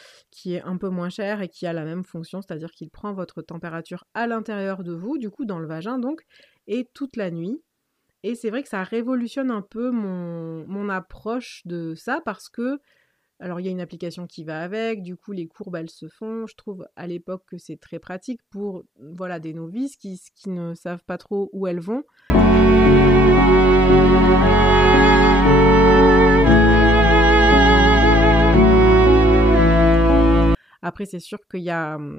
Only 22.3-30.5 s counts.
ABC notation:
X:1
M:4/4
L:1/8
Q:1/4=58
K:F#m
V:1 name="Cello"
F4 G2 A2 | G4 F2 E z |]
V:2 name="String section"
[A,Fc]8 | [A,Ec]8 |]
V:3 name="Viola" clef=bass
A,2 F,6 | E,2 F, E, F, E,3 |]
V:4 name="Felt piano" clef=bass
F,, C, C C, F,, C C, C | A,, E, C E, A,, C E, C |]
V:5 name="Sub bass" clef=bass
F,,,8 | A,,,8 |]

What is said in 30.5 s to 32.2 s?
Après c'est sûr qu'il y a,